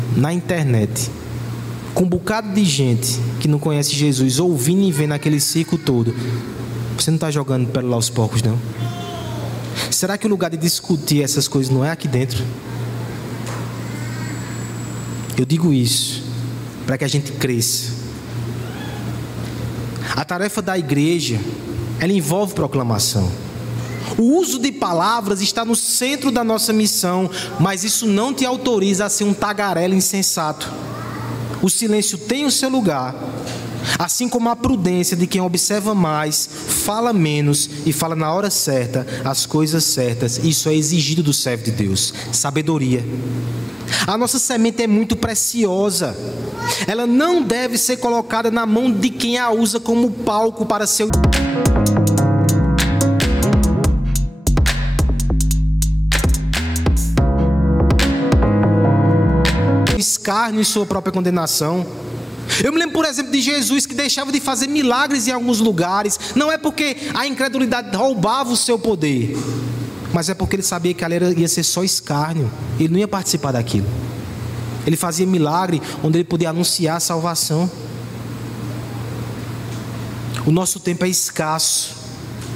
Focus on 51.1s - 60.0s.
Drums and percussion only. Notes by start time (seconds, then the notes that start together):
51.13 closed hi-hat
51.24 kick
51.34 clap, closed hi-hat
51.65 kick, closed hi-hat
51.86 closed hi-hat
52.07 closed hi-hat
52.18 closed hi-hat
52.49 closed hi-hat
52.80 clap, closed hi-hat
53.01 closed hi-hat
53.22 kick, clap, closed hi-hat
53.43 closed hi-hat
53.53 kick
53.63 closed hi-hat
53.84 kick, closed hi-hat
54.16 closed hi-hat
54.47 closed hi-hat
54.57 kick
54.68 clap, closed hi-hat
54.99 kick, closed hi-hat
55.20 closed hi-hat
55.41 closed hi-hat
55.51 closed hi-hat
55.82 closed hi-hat
56.13 clap, closed hi-hat
56.19 closed hi-hat
56.24 kick, closed hi-hat
56.29 closed hi-hat
56.34 closed hi-hat
56.55 clap, closed hi-hat
56.76 closed hi-hat
56.86 kick
56.97 open hi-hat
57.17 kick
57.90 kick
58.01 clap
58.32 kick
59.47 clap
59.88 kick, clap